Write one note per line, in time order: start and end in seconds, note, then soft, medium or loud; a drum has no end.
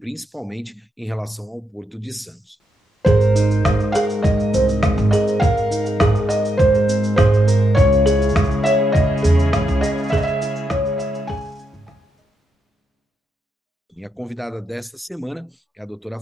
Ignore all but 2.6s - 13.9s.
3.05 3.61 G#1 medium
3.05 4.22 G#2 medium
3.05 3.35 G#4 medium
3.05 3.93 A#4 medium
3.05 3.96 C5 medium
3.05 kick loud
3.05 shaker soft
3.21 shaker soft
3.35 5.70 D#4 medium
3.35 shaker medium
3.51 shaker soft
3.65 3.77 G#1 medium
3.65 4.83 G#3 medium
3.65 kick loud
3.65 snare loud
3.65 shaker soft
3.80 shaker soft
3.92 4.23 G#4 medium
3.92 5.11 A#4 medium
3.92 3.99 F5 medium
3.92 shaker medium
4.10 shaker soft
4.22 5.41 G#2 medium
4.22 4.78 D#5 medium
4.22 kick loud
4.22 shaker soft
4.40 shaker soft
4.53 4.93 C2 medium
4.53 6.87 C4 medium
4.53 4.82 C5 medium
4.53 shaker medium
4.69 shaker soft
4.83 6.00 G#3 medium
4.83 kick loud
4.83 snare loud
4.83 shaker soft
4.98 5.10 G#1 medium
4.98 shaker soft
5.11 5.41 G#4 medium
5.11 5.41 A#4 medium
5.11 5.39 D#5 medium
5.11 shaker medium
5.27 shaker soft
5.40 6.58 G#2 medium
5.40 6.29 A#4 medium
5.40 5.95 F5 loud
5.40 kick loud
5.40 shaker soft
5.57 shaker soft
5.71 7.83 D#4 medium
5.71 shaker medium
5.86 shaker soft
6.00 6.13 G#1 medium
6.00 7.18 G#3 medium
6.00 6.29 G#4 medium
6.00 kick loud
6.00 snare loud
6.00 shaker soft
6.15 shaker soft
6.29 7.46 A#4 medium
6.29 6.57 D#5 medium
6.29 shaker medium
6.45 shaker soft
6.58 7.83 G#2 medium
6.58 7.15 C5 medium
6.58 6.87 C5 medium
6.58 kick loud
6.58 shaker soft
6.75 shaker soft
6.88 7.83 C4 medium
6.88 shaker medium
7.04 shaker soft
7.16 7.73 G#1 medium
7.16 8.35 G#3 medium
7.16 7.46 G#4 medium
7.16 7.58 C5 medium
7.16 kick loud
7.16 snare loud
7.16 shaker soft
7.34 shaker soft
7.48 7.77 A#4 medium
7.48 shaker medium
7.75 8.32 C#2 medium
7.75 12.44 C#3 medium
7.75 8.94 C#3 medium
7.75 12.44 C#4 medium
7.75 12.44 E4 medium
7.75 12.44 G#4 medium
7.75 8.65 G#4 medium
7.75 8.60 C#5 loud
7.75 kick loud
7.75 shaker soft
7.93 shaker soft
8.06 10.41 E4 medium
8.06 8.34 G#4 medium
8.06 shaker medium
8.22 shaker soft
8.29 shaker soft
8.36 8.48 C#2 medium
8.36 9.53 G#3 medium
8.36 kick loud
8.36 snare loud
8.36 shaker soft
8.44 shaker soft
8.51 shaker soft
8.64 9.82 G#4 medium
8.64 8.93 C#5 medium
8.64 8.70 E5 loud
8.64 shaker medium
8.92 10.11 C#3 medium
8.92 9.48 D#5 medium
8.92 kick loud
8.92 shaker soft
9.18 shaker soft
9.23 9.64 E2 medium
9.23 11.59 C#4 medium
9.23 9.51 G#4 medium
9.23 shaker medium
9.39 shaker soft
9.53 10.70 G#3 medium
9.53 kick loud
9.53 snare medium
9.53 shaker soft
9.68 9.80 C#2 medium
9.68 shaker soft
9.81 10.12 G#4 medium
9.81 9.88 D#5 medium
9.81 shaker medium
9.98 shaker soft
10.03 shaker soft
10.08 11.29 C#3 medium
10.08 10.17 E5 loud
10.08 kick loud
10.08 shaker soft
10.13 11.00 G#4 medium
10.13 10.40 G#4 loud
10.13 shaker soft
10.17 10.25 D#5 loud
10.17 shaker soft
10.22 10.66 E5 loud
10.22 shaker soft
10.27 shaker soft
10.42 13.04 E4 medium
10.42 shaker medium
10.56 shaker soft
10.70 10.83 C#2 medium
10.70 11.89 G#3 medium
10.70 10.99 C#5 medium
10.70 kick loud
10.70 snare loud
10.70 shaker soft
10.85 shaker soft
10.98 12.18 G#4 medium
10.98 11.29 E5 medium
10.98 shaker medium
11.15 shaker soft
11.27 13.04 C#3 medium
11.27 11.58 G#4 medium
11.27 11.85 G#5 loud
11.27 kick loud
11.27 shaker soft
11.33 shaker soft
11.37 shaker soft
11.41 shaker soft
11.45 shaker soft
11.48 shaker soft
11.52 shaker soft
11.55 shaker soft
11.59 13.04 C#4 medium
11.59 shaker medium
11.73 11.86 G#1 medium
11.73 shaker soft
11.86 12.01 E2 medium
11.86 13.04 G#3 medium
11.86 12.29 G#5 medium
11.86 kick loud
11.86 snare medium
11.86 shaker soft
12.03 shaker soft
12.17 13.03 G#4 medium
12.17 12.46 D#5 medium
12.17 shaker medium
12.32 shaker soft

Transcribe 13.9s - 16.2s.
Minha convidada desta semana é a doutora